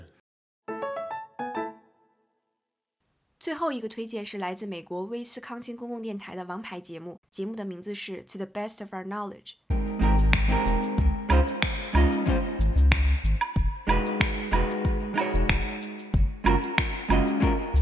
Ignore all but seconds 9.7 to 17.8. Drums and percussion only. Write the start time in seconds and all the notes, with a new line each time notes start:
10.02 shaker
10.19 shaker
10.33 finger snap, kick, shaker
10.66 shaker
10.84 shaker
10.98 kick, shaker
11.30 low woodblock, shaker
11.48 shaker
11.62 finger snap, kick, shaker
11.95 low woodblock, shaker
12.12 shaker
12.27 kick, shaker
12.61 shaker
12.77 shaker
12.92 finger snap, kick, shaker
13.25 shaker
13.41 low woodblock, shaker
13.56 kick, shaker
13.89 low woodblock, shaker
14.06 shaker
14.20 finger snap, kick, shaker
14.53 low woodblock, shaker
14.71 shaker
14.85 kick, shaker
15.18 low woodblock, shaker
15.35 shaker
15.49 finger snap, kick, shaker
15.82 shaker
15.99 shaker
16.14 kick, shaker
16.46 low woodblock, shaker
16.63 shaker
16.78 finger snap, kick, shaker
17.10 low woodblock, shaker
17.28 shaker
17.42 kick, shaker
17.76 shaker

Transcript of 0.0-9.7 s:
Yeah. 最后一个推荐是来自美国威斯康星公共电台的王牌节目，节目的名字是《To the Best of Our Knowledge》。